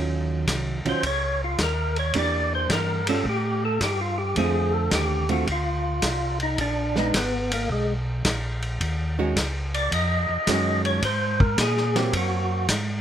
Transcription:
0.00 0.46 D#2 medium
0.00 0.78 D#3 soft
0.00 0.78 F#3 soft
0.00 0.78 C#4 medium
0.00 0.79 F4 medium
0.47 0.82 C2 medium
0.47 kick soft
0.47 snare medium
0.47 hi-hat pedal medium
0.47 ride medium
0.85 0.94 C2 soft
0.85 1.02 D#3 medium
0.85 1.02 F#3 medium
0.85 1.02 C#4 medium
0.85 1.02 F4 medium
0.85 1.05 C5 medium
0.85 ride soft
1.03 1.57 C#2 medium
1.03 1.42 C#5 medium
1.03 kick soft
1.03 ride medium
1.44 1.60 F4 medium
1.58 2.13 D#2 medium
1.58 kick soft
1.58 snare medium
1.58 hi-hat pedal medium
1.58 ride medium
1.63 1.97 A#4 medium
1.96 2.15 C#5 medium
1.96 ride soft
2.14 2.68 E2 medium
2.14 3.00 E3 medium
2.14 3.00 A#3 medium
2.14 3.01 D4 medium
2.14 3.01 G4 medium
2.14 kick soft
2.14 ride medium
2.19 2.53 D5 medium
2.55 2.71 C5 medium
2.69 3.23 G2 medium
2.69 3.08 A#4 medium
2.69 kick soft
2.69 snare medium
2.69 hi-hat pedal soft
2.69 ride medium
3.07 3.24 G3 medium
3.07 3.24 C#4 medium
3.07 3.25 F4 medium
3.07 3.26 A4 medium
3.07 ride medium
3.25 3.79 A2 medium
3.25 kick soft
3.29 3.64 G4 medium
3.65 3.81 A4 medium
3.80 4.34 G2 medium
3.80 4.00 G4 medium
3.80 kick soft
3.80 snare medium
3.80 hi-hat pedal medium
3.80 ride medium
4.01 4.18 F4 medium
4.18 4.36 G4 medium
4.35 4.90 F2 medium
4.35 5.23 D3 medium
4.35 5.22 A3 medium
4.35 5.23 C4 medium
4.35 5.23 F4 medium
4.35 4.73 G#4 medium
4.35 kick soft
4.35 ride medium
4.73 4.91 A4 loud
4.91 5.45 D#2 medium
4.91 5.30 G4 medium
4.91 kick soft
4.91 snare medium
4.91 hi-hat pedal soft
4.91 ride medium
5.29 5.45 D3 medium
5.29 5.45 A3 medium
5.29 5.46 C4 medium
5.29 5.46 F4 medium
5.29 5.48 F#4 medium
5.29 ride soft
5.47 6.01 D2 medium
5.47 kick soft
5.47 ride medium
5.52 6.38 F4 medium
6.02 6.56 C2 medium
6.02 kick soft
6.02 snare medium
6.02 hi-hat pedal medium
6.02 ride medium
6.40 6.59 D#4 medium
6.40 ride soft
6.58 7.12 A#1 medium
6.58 6.96 D4 medium
6.58 kick soft
6.58 ride medium
6.96 7.12 G#3 medium
6.96 7.13 B3 medium
6.96 7.13 D4 medium
6.96 7.15 D#4 medium
6.96 snare soft
7.13 7.67 G#1 medium
7.13 7.52 B3 medium
7.13 kick soft
7.13 snare medium
7.13 hi-hat pedal medium
7.13 ride medium
7.52 7.70 A#3 medium
7.52 ride medium
7.69 8.23 B1 medium
7.69 7.94 G#3 medium
7.69 kick soft
8.25 8.79 A#1 medium
8.25 kick soft
8.25 snare medium
8.25 hi-hat pedal medium
8.25 ride medium
8.62 ride soft
8.81 9.35 D#2 medium
8.81 kick soft
8.81 ride medium
9.19 9.35 D#3 medium
9.19 9.35 G#3 medium
9.19 9.35 C#4 medium
9.19 9.35 F#4 medium
9.36 9.90 C#2 medium
9.36 kick soft
9.36 snare medium
9.36 hi-hat pedal medium
9.36 ride medium
9.74 9.91 D5 medium
9.74 ride soft
9.91 10.26 F2 medium
9.91 10.82 D#5 medium
9.91 kick soft
9.91 ride medium
10.29 10.38 F2 soft
10.47 11.01 F#2 medium
10.47 11.04 D#3 medium
10.47 11.04 G#3 medium
10.47 11.04 C#4 medium
10.47 11.04 F#4 medium
10.47 kick soft
10.47 snare medium
10.47 hi-hat pedal medium
10.47 ride medium
10.85 11.03 C#5 medium
10.85 ride soft
11.02 11.56 G#2 medium
11.02 11.40 C5 medium
11.02 kick soft
11.02 ride medium
11.40 11.58 A#4 medium
11.40 kick medium
11.58 12.12 A#2 medium
11.58 11.96 G#4 medium
11.58 kick soft
11.58 snare medium
11.58 hi-hat pedal soft
11.58 ride medium
11.77 snare soft
11.96 12.66 F#3 medium
11.96 12.66 A#3 medium
11.96 12.66 C4 medium
11.96 12.13 G4 medium
11.96 snare medium
11.96 ride medium
12.13 12.68 F#2 medium
12.13 12.67 F#4 medium
12.13 kick soft
12.13 ride medium
12.69 13.01 G#2 medium
12.69 kick soft
12.69 snare medium
12.69 hi-hat pedal medium
12.69 ride medium

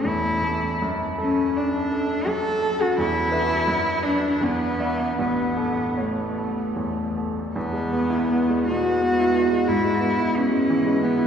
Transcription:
0.00 0.78 A1 soft
0.00 0.44 A4 soft
0.00 0.84 C#5 soft
0.05 0.67 E2 soft
0.05 0.82 E4 medium
0.44 0.82 A4 soft
0.82 2.95 F#2 soft
1.18 1.59 C#4 medium
1.18 1.77 A4 soft
1.56 2.29 D4 medium
1.56 2.14 D5 soft
1.92 2.49 A4 soft
2.27 2.84 F#3 soft
2.27 2.83 A4 medium
2.63 2.99 A4 soft
2.81 2.98 F#4 medium
2.98 3.65 E2 soft
2.98 4.06 E4 medium
3.32 3.64 B4 soft
3.32 3.64 E5 soft
3.67 4.40 F#2 soft
4.02 4.45 D4 medium
4.02 4.37 D5 soft
4.41 5.16 E2 soft
4.41 5.20 B3 medium
4.80 5.15 D5 soft
4.80 5.15 E5 soft
5.18 7.52 A1 soft
5.18 6.02 B3 medium
5.57 6.21 A4 soft
5.97 7.19 A3 soft
5.97 6.61 C#5 soft
6.38 7.01 A4 soft
6.76 7.41 E2 soft
7.18 7.56 A4 soft
7.56 9.64 E2 soft
7.56 8.64 B3 medium
7.73 8.03 G#3 soft
7.92 8.23 B3 soft
8.10 8.42 E4 soft
8.30 8.61 B3 soft
8.49 8.79 G#3 soft
8.68 8.96 B2 soft
8.68 9.69 F#4 medium
8.85 9.12 G#3 soft
9.01 9.28 B3 soft
9.20 9.45 E4 soft
9.35 9.61 B3 soft
9.52 9.68 G#3 soft
9.67 11.27 G#2 soft
9.67 10.39 E4 medium
9.84 10.12 G#3 soft
10.00 10.28 B3 soft
10.18 10.46 E4 soft
10.34 10.63 B3 soft
10.34 11.05 C#4 medium
10.52 10.80 G#3 soft
10.70 10.97 E3 soft
10.86 11.13 G#3 soft
11.03 11.27 B3 soft
11.03 11.27 B3 medium
11.18 11.27 E4 soft

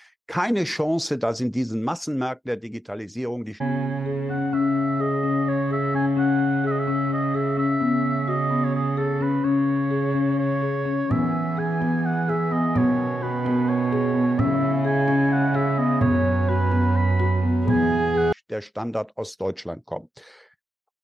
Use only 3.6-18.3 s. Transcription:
3.60 4.53 C#3 medium
3.60 3.84 B3 medium
3.60 4.05 G#5 medium
4.06 4.19 G#4 medium
4.29 4.42 C#4 medium
4.29 4.55 F#5 medium
4.53 7.82 C#3 medium
4.53 4.79 C#4 medium
4.53 5.02 E5 medium
5.00 5.13 G#4 medium
5.00 5.50 D#5 medium
5.24 5.49 C#4 medium
5.48 5.71 C#5 medium
5.71 5.83 G#4 medium
5.71 5.93 E5 medium
5.94 6.07 C#4 medium
5.94 6.05 G#5 medium
6.17 6.42 C#4 medium
6.17 6.62 F#5 medium
6.64 6.77 G#4 medium
6.64 6.73 E5 medium
6.71 6.81 D#5 medium
6.79 7.11 E5 medium
6.87 7.13 C#4 medium
7.13 7.37 D#5 medium
7.34 7.47 G#4 medium
7.34 7.57 E5 medium
7.57 7.70 C#4 medium
7.57 8.30 E5 medium
7.81 9.44 C#3 medium
7.81 8.06 B3 medium
8.28 8.40 F#4 medium
8.28 8.65 D#5 medium
8.51 8.76 B3 medium
8.63 8.74 C#5 medium
8.75 8.99 G#4 medium
8.97 9.10 G#4 medium
8.97 9.23 A4 medium
9.21 9.33 C#4 medium
9.21 9.46 B4 medium
9.44 11.07 C#3 medium
9.44 9.70 C#4 medium
9.44 10.38 C#5 medium
9.91 10.04 G#4 medium
10.14 10.40 C#4 medium
10.39 11.12 C#5 medium
10.62 10.75 G#4 medium
10.85 10.99 C#4 medium
11.10 12.77 E3 medium
11.10 12.74 E3 medium
11.10 11.36 B3 medium
11.10 14.35 B3 soft
11.10 12.74 G#4 medium
11.10 11.60 E5 medium
11.10 frame drum medium
11.34 frame drum soft
11.57 11.70 G#4 medium
11.57 12.06 G#5 medium
11.81 12.06 B3 medium
11.81 frame drum soft
12.05 12.30 F#5 medium
12.28 12.41 G#4 medium
12.28 12.53 E5 medium
12.28 frame drum soft
12.51 12.64 B3 medium
12.51 12.78 D#5 medium
12.51 frame drum soft
12.75 14.40 B2 medium
12.75 14.37 D#3 medium
12.75 13.00 B3 medium
12.75 14.37 C#4 medium
12.75 13.24 C#5 medium
12.75 frame drum medium
12.99 frame drum soft
13.21 13.34 F#4 medium
13.21 13.70 B4 medium
13.45 13.70 B3 medium
13.45 frame drum soft
13.69 14.40 C#5 medium
13.92 14.04 G#4 medium
13.92 frame drum soft
14.15 14.27 B3 medium
14.15 frame drum soft
14.38 16.03 C#3 medium
14.38 16.01 C#3 medium
14.38 16.01 G#3 medium
14.38 14.63 C#4 medium
14.38 16.01 E4 medium
14.38 14.72 E5 medium
14.38 frame drum medium
14.62 frame drum soft
14.85 14.97 G#4 medium
14.85 15.33 G#5 medium
15.08 15.33 C#4 medium
15.08 frame drum soft
15.32 15.57 F#5 medium
15.54 15.67 G#4 medium
15.54 15.80 E5 medium
15.54 frame drum soft
15.78 15.91 B3 medium
15.78 16.00 D#5 medium
16.01 17.69 F#2 medium
16.01 17.66 F#3 medium
16.01 16.27 B3 medium
16.01 17.66 C#4 medium
16.01 17.66 B4 medium
16.01 16.50 C#5 medium
16.01 frame drum medium
16.49 16.62 F#4 medium
16.49 16.98 B4 medium
16.72 16.98 B3 medium
16.72 frame drum soft
16.96 17.41 B5 medium
17.19 17.33 F#4 medium
17.19 frame drum soft
17.44 17.56 B3 medium
17.44 frame drum soft
17.67 18.33 E2 medium
17.67 18.33 E3 medium
17.67 17.93 B3 medium
17.67 18.33 B3 medium
17.67 18.33 G#4 medium
17.67 18.18 G#5 medium
17.67 frame drum medium
17.92 frame drum soft
18.14 18.27 G#4 medium
18.14 18.33 F#5 medium

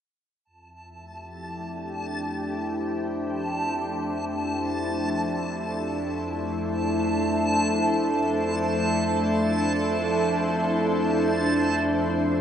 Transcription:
0.45 12.41 F2 medium
0.45 11.86 A5 medium
0.65 12.41 E4 medium
0.96 12.41 A3 medium
0.96 6.81 G4 medium
1.41 12.41 D4 medium
2.47 12.41 C5 medium
6.54 12.41 A4 medium
11.87 12.41 A5 medium

